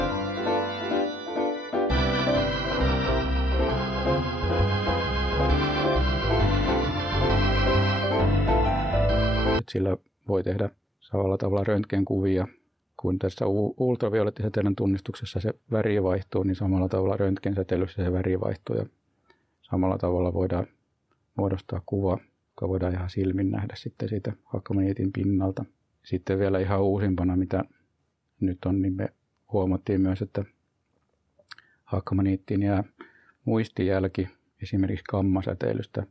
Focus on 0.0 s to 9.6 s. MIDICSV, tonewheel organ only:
0, 0, Header, 1, 2, 480
1, 0, Start_track
1, 0, Key_signature, 0, "major"
1, 0, Tempo, 449438
1, 106, Time_signature, 4, 2, 24, 8
1, 10243, End_track
2, 0, Start_track
2, 0, Title_t, "Tonewheel organ"
2, 0, Program_c, 0, 16
2, 0, Note_on_c, 0, 62, 65
2, 0, Note_on_c, 0, 65, 62
2, 0, Note_on_c, 0, 71, 84
2, 400, Note_on_c, 0, 57, 55
2, 405, Note_off_c, 0, 65, 0
2, 412, Note_on_c, 0, 59, 45
2, 418, Note_on_c, 0, 65, 58
2, 1030, Note_off_c, 0, 57, 0
2, 1036, Note_off_c, 0, 59, 0
2, 1039, Note_off_c, 0, 65, 0
2, 1807, Note_off_c, 0, 62, 0
2, 1808, Note_off_c, 0, 71, 0
2, 2018, Note_on_c, 0, 59, 56
2, 2027, Note_on_c, 0, 74, 111
2, 2028, Note_on_c, 0, 67, 76
2, 2030, Note_on_c, 0, 62, 54
2, 2033, Note_on_c, 0, 64, 64
2, 2041, Note_on_c, 0, 71, 72
2, 2378, Note_off_c, 0, 59, 0
2, 2385, Note_off_c, 0, 62, 0
2, 2386, Note_off_c, 0, 64, 0
2, 2517, Note_off_c, 0, 67, 0
2, 2520, Note_on_c, 0, 72, 98
2, 2523, Note_off_c, 0, 74, 0
2, 2524, Note_on_c, 0, 64, 75
2, 2530, Note_on_c, 0, 67, 72
2, 2953, Note_off_c, 0, 71, 0
2, 2964, Note_off_c, 0, 64, 0
2, 2967, Note_off_c, 0, 67, 0
2, 2992, Note_on_c, 0, 62, 48
2, 2994, Note_on_c, 0, 58, 52
2, 2999, Note_on_c, 0, 70, 91
2, 3002, Note_on_c, 0, 64, 70
2, 3002, Note_on_c, 0, 67, 67
2, 3009, Note_off_c, 0, 72, 0
2, 3346, Note_off_c, 0, 62, 0
2, 3347, Note_off_c, 0, 58, 0
2, 3441, Note_off_c, 0, 70, 0
2, 3456, Note_off_c, 0, 64, 0
2, 3466, Note_off_c, 0, 67, 0
2, 3469, Note_on_c, 0, 64, 62
2, 3473, Note_on_c, 0, 58, 58
2, 3479, Note_on_c, 0, 67, 77
2, 3916, Note_off_c, 0, 64, 0
2, 3918, Note_off_c, 0, 58, 0
2, 3945, Note_on_c, 0, 65, 64
2, 3946, Note_on_c, 0, 60, 67
2, 3953, Note_on_c, 0, 68, 87
2, 3968, Note_off_c, 0, 67, 0
2, 4432, Note_off_c, 0, 60, 0
2, 4434, Note_off_c, 0, 65, 0
2, 4444, Note_on_c, 0, 60, 61
2, 4446, Note_off_c, 0, 68, 0
2, 4447, Note_on_c, 0, 65, 63
2, 4460, Note_on_c, 0, 68, 80
2, 4731, Note_off_c, 0, 60, 0
2, 4741, Note_on_c, 0, 56, 61
2, 4743, Note_off_c, 0, 65, 0
2, 4744, Note_on_c, 0, 60, 53
2, 4756, Note_on_c, 0, 65, 59
2, 4910, Note_off_c, 0, 68, 0
2, 4913, Note_off_c, 0, 65, 0
2, 4923, Note_on_c, 0, 68, 59
2, 4926, Note_on_c, 0, 65, 60
2, 4937, Note_on_c, 0, 72, 86
2, 5663, Note_off_c, 0, 72, 0
2, 5831, Note_off_c, 0, 56, 0
2, 5832, Note_off_c, 0, 60, 0
2, 5833, Note_off_c, 0, 68, 0
2, 5834, Note_off_c, 0, 65, 0
2, 5860, Note_on_c, 0, 60, 54
2, 5861, Note_on_c, 0, 55, 59
2, 5869, Note_on_c, 0, 74, 96
2, 5871, Note_on_c, 0, 64, 58
2, 5876, Note_on_c, 0, 65, 70
2, 5883, Note_on_c, 0, 67, 74
2, 6219, Note_off_c, 0, 60, 0
2, 6220, Note_off_c, 0, 55, 0
2, 6225, Note_off_c, 0, 64, 0
2, 6231, Note_off_c, 0, 65, 0
2, 6289, Note_off_c, 0, 74, 0
2, 6302, Note_on_c, 0, 74, 66
2, 6353, Note_off_c, 0, 74, 0
2, 6361, Note_on_c, 0, 72, 91
2, 6367, Note_on_c, 0, 64, 65
2, 6373, Note_on_c, 0, 65, 67
2, 6793, Note_off_c, 0, 67, 0
2, 6805, Note_off_c, 0, 64, 0
2, 6808, Note_off_c, 0, 65, 0
2, 6827, Note_on_c, 0, 57, 54
2, 6837, Note_on_c, 0, 71, 89
2, 6838, Note_on_c, 0, 60, 54
2, 6838, Note_on_c, 0, 65, 61
2, 6841, Note_on_c, 0, 62, 66
2, 6849, Note_off_c, 0, 72, 0
2, 7182, Note_off_c, 0, 57, 0
2, 7188, Note_off_c, 0, 60, 0
2, 7310, Note_on_c, 0, 69, 85
2, 7327, Note_off_c, 0, 71, 0
2, 7449, Note_off_c, 0, 69, 0
2, 7455, Note_off_c, 0, 65, 0
2, 7461, Note_on_c, 0, 69, 74
2, 7467, Note_on_c, 0, 65, 71
2, 7474, Note_on_c, 0, 72, 100
2, 7752, Note_off_c, 0, 62, 0
2, 7766, Note_off_c, 0, 69, 0
2, 7769, Note_off_c, 0, 65, 0
2, 7772, Note_off_c, 0, 72, 0
2, 7778, Note_on_c, 0, 55, 60
2, 7791, Note_on_c, 0, 60, 55
2, 7793, Note_on_c, 0, 64, 64
2, 7796, Note_on_c, 0, 67, 73
2, 7796, Note_on_c, 0, 76, 104
2, 7803, Note_on_c, 0, 72, 77
2, 8526, Note_off_c, 0, 55, 0
2, 8531, Note_off_c, 0, 76, 0
2, 8532, Note_off_c, 0, 60, 0
2, 8533, Note_off_c, 0, 64, 0
2, 8708, Note_off_c, 0, 67, 0
2, 8712, Note_off_c, 0, 72, 0
2, 8744, Note_on_c, 0, 53, 58
2, 8749, Note_on_c, 0, 59, 54
2, 8756, Note_on_c, 0, 64, 61
2, 8757, Note_on_c, 0, 57, 55
2, 9661, Note_off_c, 0, 53, 0
2, 9663, Note_off_c, 0, 59, 0
2, 9667, Note_off_c, 0, 64, 0
2, 9668, Note_off_c, 0, 57, 0
2, 9707, Note_on_c, 0, 64, 71
2, 9707, Note_on_c, 0, 72, 100
2, 9709, Note_on_c, 0, 67, 69
2, 10179, Note_off_c, 0, 67, 0
2, 10183, Note_off_c, 0, 72, 0
2, 10189, Note_on_c, 0, 76, 103
2, 10192, Note_on_c, 0, 67, 81
2, 10196, Note_on_c, 0, 72, 72
2, 10243, Note_off_c, 0, 64, 0
2, 10243, Note_off_c, 0, 67, 0
2, 10243, Note_off_c, 0, 72, 0
2, 10243, Note_off_c, 0, 76, 0
2, 10243, End_track
0, 0, End_of_file